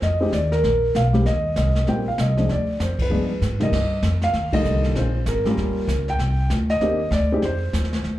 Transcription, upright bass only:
0.01 F2
0.32 D#2
0.63 A#1
0.95 B1
1.26 D#2
1.57 C2
1.87 A#1
2.18 C2
2.49 D2
2.80 F2
3.10 G2
3.41 G#2
3.72 G2
4.02 F2
4.33 D#2
4.65 C2
4.96 A#1
5.26 G#1
5.57 D#2
5.87 C#2
6.19 C2
6.50 D2
6.80 D#2
7.11 D2
7.42 F2
7.73 D#2
8.04 D2

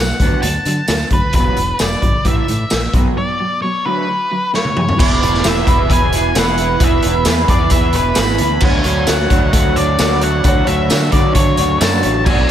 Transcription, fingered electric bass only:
Already playing: B1
0.20 D2
0.43 D2
0.65 D3
0.88 D2
1.11 D2
1.34 E1
1.57 E1
1.81 E1
2.03 G#1
2.25 A1
2.50 A2
2.72 A#1
2.93 B1
4.99 E1
5.22 E1
5.45 E1
5.67 E1
5.90 E1
6.36 E1
6.80 E1
7.04 E1
7.26 E2
7.48 E2
7.71 E2
7.94 E1
8.17 G#1
8.40 D2
8.62 D2
8.85 D2
9.09 D2
9.30 D2
9.53 D2
10.00 D2
10.44 D2
10.67 D2
10.90 D3
11.13 D3
11.35 D3
11.59 D2
11.81 F#2
12.04 A1
12.27 B1

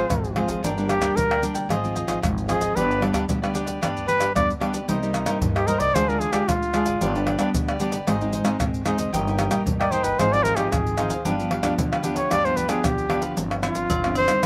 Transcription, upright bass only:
0.10 G#1
0.47 G#1
0.63 G1
1.01 D2
1.16 D2
1.54 D2
1.69 G#1
2.07 G#1
2.22 G#1
2.60 G#1
2.76 G1
3.13 D2
3.29 D2
3.66 D2
3.82 D2
4.20 G1
4.35 F2
4.60 D2
4.88 C2
5.26 G2
5.41 G2
5.79 C2
5.94 D2
6.33 D2
6.48 D2
6.86 G#1
7.01 G1
7.54 D2
7.91 G1
8.07 G#1
8.45 G#1
8.60 G#1
8.98 F#1
9.13 G1
9.66 A#1
10.04 G1
10.19 G#1
10.57 G#1
10.72 G#1
11.10 D2
11.25 G1
11.63 D2
11.79 D2
12.16 D2
12.31 D2
12.57 D2
12.85 B1
13.10 G1
13.37 G1
13.75 G1
13.91 G1
14.28 D#2

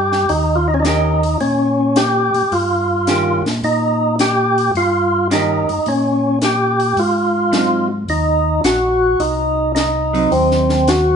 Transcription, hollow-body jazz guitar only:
0.84 D#3 A#3 C#4 G4
3.07 D#3 A#3 C#4 G4
5.30 D#3 A#3 C#4 G4
7.51 F#3 C4 D#4
10.13 F#3 C4 D#4

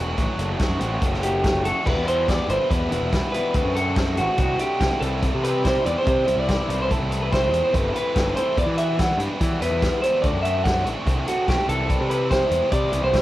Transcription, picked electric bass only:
Already playing: E1
0.17 A1
0.37 F#1
0.69 F#2
0.80 A1
1.02 F#1
1.53 F#1
1.86 E1
1.96 E2
2.48 G1
2.70 E2
2.90 E1
3.01 E1
3.54 D2
3.65 F#2
4.18 A1
4.38 C2
4.80 C2
5.01 C2
5.35 C3
5.86 E2
6.07 C3
6.28 C2
6.37 C2
6.68 C2
6.99 C2
7.52 E2
7.73 G1
8.16 G1
8.57 E2
8.66 E3
9.18 G2
9.41 E3
9.61 E2
9.71 E2
10.24 D2
10.32 F#2
10.85 A1
11.06 C2
11.48 B1
11.68 C2
12.00 C3
12.51 E2
12.72 C3
12.93 C2
13.03 C2

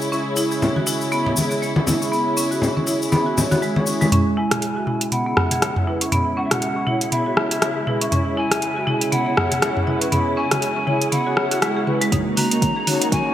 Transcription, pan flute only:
4.37 G#5
5.12 F#5
6.37 F#5
6.45 E5
6.52 F#5
7.12 E5
8.37 G#5
9.12 F#5
10.37 G#5
11.12 F#5
12.37 A#5
13.12 G#5

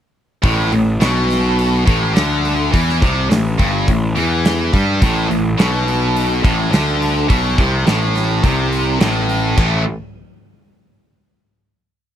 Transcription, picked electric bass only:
0.44 A1
0.73 A1
1.01 B1
1.88 A1
2.17 D2
2.74 E2
3.02 C2
3.31 A1
3.60 G1
3.88 A1
4.17 E2
4.74 G2
5.02 A1
5.30 A1
5.59 B1
6.44 A1
6.73 D2
7.30 B1
7.58 C2
7.87 A1
8.44 C2
9.01 A1
9.58 A1

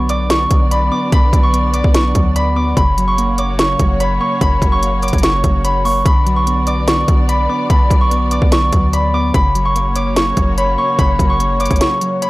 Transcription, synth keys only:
Already playing: D3 F#3 B3
0.10 D5
0.30 D3
0.51 F#3
0.71 D5
0.92 B3
1.12 D3
1.33 F#3
1.53 B3
1.74 D5
1.95 D3
2.15 F#3
2.36 D5
2.56 B3
2.77 C#3
2.98 F#3
3.18 A#3
3.38 C#5
3.59 C#3
3.79 F#3
4.00 C#5
4.21 A#3
4.41 C#3
4.62 F#3
4.82 A#3
5.03 C#5
5.23 C#3
5.44 F#3
5.65 C#5
5.85 A#3
6.06 D3
6.26 F#3
6.47 B3
6.67 D5
6.88 D3
7.08 F#3
7.29 D5
7.49 B3
7.70 D3
7.90 F#3
8.11 B3
8.32 D5
8.52 D3
8.73 F#3
8.93 D5
9.14 B3
9.34 C#3
9.55 F#3
9.76 A#3
9.96 C#5
10.16 C#3
10.37 F#3
10.58 C#5
10.78 A#3
10.99 C#3
11.19 F#3
11.40 A#3
11.60 C#5
11.81 C#3
12.02 F#3
12.22 C#5

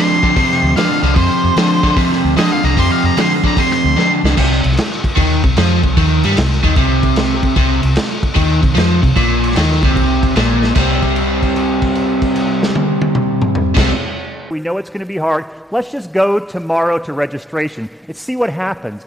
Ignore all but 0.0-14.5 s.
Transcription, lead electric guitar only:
Already playing: C6
0.76 F5
1.03 F5
1.15 C5
2.37 D#5
2.52 F5
2.65 A#5
2.79 C6
2.92 F5
3.06 A#5
3.21 C6
3.47 A#5
3.60 C6
3.73 C6

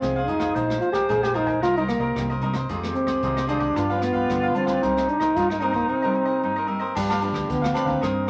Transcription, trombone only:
Already playing: C4
0.28 D#4
0.81 F4
0.92 G4
1.09 G#4
1.23 G4
1.36 D#4
1.63 F4
1.77 D#4
1.88 A#3
2.95 C4
3.48 D4
4.01 B3
4.56 C4
5.09 D4
5.21 D#4
5.36 F4
5.51 D#4
5.63 C4
5.75 A#3
5.91 C4
6.97 G3
7.50 B3
7.76 C4

